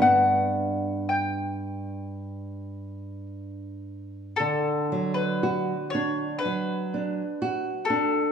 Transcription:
<<
  \new Staff \with { instrumentName = "Mandolin" } { \time 4/4 \key g \major \tempo 4 = 58 fis''4 g''2 r4 | \key d \major a'8. b'8. cis''8 b'4. a'8 | }
  \new Staff \with { instrumentName = "Nylon-string guitar" } { \time 4/4 \key g \major <g, b d'>1 | \key d \major d8 fis8 fis'8 d'8 fis8 d'8 fis'8 d'8 | }
>>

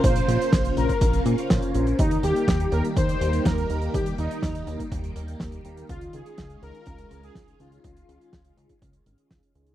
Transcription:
<<
  \new Staff \with { instrumentName = "Analog polysynth" } { \time 4/4 \key ees \mixolydian \tempo 4 = 123 c''4. bes'4 r4. | ees'8 g'4 bes'8 c''4 bes'4 | g'8 ees'4. r2 | f'8 aes'4 bes'4~ bes'16 aes'8. f'8~ |
f'2. r4 | }
  \new Staff \with { instrumentName = "Analog polysynth" } { \time 4/4 \key ees \mixolydian r8 <des' f' bes' c''>8 r8 <des' f' bes' c''>16 r8. <des' f' bes' c''>16 <des' f' bes' c''>8. <des' f' bes' c''>8 | r8 <bes ees' bes'>8 r8 <bes ees' g' bes'>16 r8. <bes ees' g' bes'>16 <bes ees' g' bes'>8. <bes ees' g' bes'>8 | r8 <bes ees' g' bes'>8 r8 <bes ees' g' bes'>16 r8. <bes ees' g' bes'>16 <bes ees' g' bes'>8. <bes ees' g' bes'>8 | r8 <des' ees' f' aes'>8 r8 <des' ees' f' aes'>16 r8. <des' ees' f' aes'>16 <des' ees' f'>8. <des' ees' f' aes'>8 |
r8 <des' ees' f' aes'>8 r8 <des' ees' f' aes'>16 r8. <des' ees' f' aes'>16 <des' ees' f' aes'>8. <des' ees' f' aes'>8 | }
  \new Staff \with { instrumentName = "String machine" } { \time 4/4 \key ees \mixolydian << { <bes des' f'>1 | <g bes g'>1~ | <g bes g'>1 | <aes des' f'>1~ |
<aes des' f'>1 | } \\ { des1 | ees1~ | ees1~ | ees1~ |
ees1 | } >> }
  \new Staff \with { instrumentName = "Analog synth bass" } { \clef bass \time 4/4 \key ees \mixolydian bes,,8 bes,,8 bes,,8 bes,,8 bes,,8 bes,8 bes,,8 bes,,8 | ees,8 ees,8 ees,8 ees,8 ees,8 ees,8 ees,8 ees,8 | ees,8 ees,8 ees,8 ees,8 ees,8 ees,8 ees,8 ees,8 | des,8 des,8 des,8 des,8 des,8 des,8 des,8 des,8 |
des,8 des,8 des,8 des,8 des,8 aes,,8 des,8 des,8 | }
  \new DrumStaff \with { instrumentName = "Drums" } \drummode { \time 4/4 <hh bd>16 hh16 hh16 hh16 <hh bd sn>16 hh16 hh16 <hh bd>16 <hh bd>16 hh16 hh16 hh16 <hh bd sn>16 hh16 hh16 hh16 | <hh bd>16 hh16 hh16 hh16 <hh bd sn>16 hh16 hh16 hh16 <hh bd>16 hh16 hh16 hh16 <hh bd sn>16 hh16 hh16 hh16 | <hh bd>16 hh16 hh16 hh16 <hh bd sn>16 hh16 hh16 <hh bd>16 <hh bd>16 hh16 hh16 hh16 <hh bd sn>16 hh16 hh16 hh16 | <hh bd>16 hh16 hh16 hh16 <hh bd sn>16 hh16 hh16 hh16 <hh bd>16 hh16 hh16 hh16 <hh bd sn>16 hh16 hh16 hh16 |
<hh bd>16 hh16 hh16 hh16 <hh bd sn>16 hh16 hh16 <hh bd>16 <hh bd>16 hh16 hh16 hh16 <hh bd sn>16 hh16 hh16 hh16 | }
>>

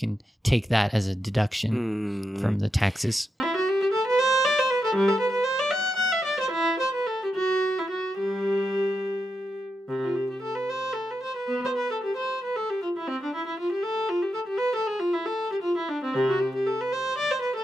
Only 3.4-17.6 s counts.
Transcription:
\new Staff \with { instrumentName = "Viola" } { \time 6/8 \key g \major \tempo 4. = 78 << { e'16 fis'16 g'16 g'16 a'16 b'16 c''8 d''16 c''16 b'16 a'16 | g16 a'16 b'16 b'16 c''16 d''16 fis''8 fis''16 e''16 d''16 c''16 | e'8 c''16 b'16 a'16 g'16 fis'8. e'16 fis'8 | g'2~ g'8 r8 |
\key c \major c16 f'16 g'16 g'16 a'16 b'16 c''8 a'16 b'16 c''16 b'16 | b16 c''16 b'16 a'16 g'16 c''8 b'16 a'16 g'16 f'16 e'16 | c'16 d'16 e'16 e'16 f'16 g'16 a'8 f'16 g'16 a'16 g'16 | b'16 a'16 aes'16 f'16 e'16 a'8 g'16 f'16 e'16 d'16 c'16 |
\key c \lydian c16 fis'16 g'16 g'16 a'16 b'16 c''8 d''16 c''16 b'16 a'16 | } \\ { r2. | r2. | r2. | g4. r4. |
r2. | r2. | r2. | r2. |
r2. | } >> }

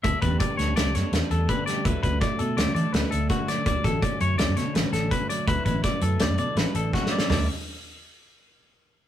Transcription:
<<
  \new Staff \with { instrumentName = "Clean electric guitar" } { \time 5/4 \key d \major \tempo 4 = 166 e''8 b'8 d''8 cis''8 d''8 cis''8 b'8 a'8 b'8 d''8 | b'8 b'8 d''8 a'8 d''8 d''8 b'8 a'8 fis'8 d''8 | d''8 a'8 d''8 cis''8 d''8 cis''8 b'8 a'8 b'8 d''8 | b'8 b'8 d''8 a'8 d''8 d''8 b'8 a'8 fis'8 d''8 |
d''8 r1 r8 | }
  \new Staff \with { instrumentName = "Clean electric guitar" } { \clef bass \time 5/4 \key d \major << { d'8 g8 b8 d'4. b4 d'8 g8 | <d fis a fis'>8 fis8 a8 fis'4. a4 fis'8 fis8 | fis'8 fis8 cis'8 fis'4. cis'4 fis'8 fis8 | e'8 fis8 b8 e'4. b4 e'8 fis8 |
<d fis b e'>8 r1 r8 | } \\ { d,2 d,8 d4 d8 d,4 | d,2 d,8 d4 d8 d,4 | d,2 a,8 d4 d8 d,4 | d,2 a,8 d4 d8 d,4 |
d,8 r1 r8 | } >> }
  \new Staff \with { instrumentName = "Fingered electric bass" } { \clef bass \time 5/4 \key d \major d,16 r16 e,8 r8 d,8 d,16 cis,16 fis,16 r16 e,16 r16 e,8 r4 | d,16 r16 d,8 r8 b,8 d,16 cis16 e16 r16 d,16 r16 d,8 r4 | d,16 r16 a,,8 r8 fis,8 d,16 fis,16 b,16 r16 a,,16 r16 a,,8 r4 | d,16 r16 a,,8 r8 fis,8 d,16 fis,16 b,16 r16 a,,16 r16 a,,8 r4 |
d,8 r1 r8 | }
  \new DrumStaff \with { instrumentName = "Drums" } \drummode { \time 5/4 <hh bd>8 <hh bd>8 <hh bd>8 <hh sn>8 <hh sn>8 <hh sn>8 <hh sn>8 hh8 <hh bd>8 <hh sn>8 | <hh bd>8 <hh bd>8 <hh bd sn>8 hh8 <hh sn>8 hh8 <hh sn>8 hh8 <hh bd sn>8 <hh sn>8 | <hh bd>8 <hh bd>8 <hh bd>8 hh8 <hh sn>8 <hh sn>8 <hh sn>8 <hh sn>8 <hh bd>8 hh8 | <hh bd>8 <hh bd>8 <hh bd sn>8 hh8 <hh sn>8 hh8 <hh sn>8 hh8 \tuplet 3/2 { <bd sn>8 sn8 sn8 } |
<hho sn tomfh>4 r4 r4 r4 r4 | }
>>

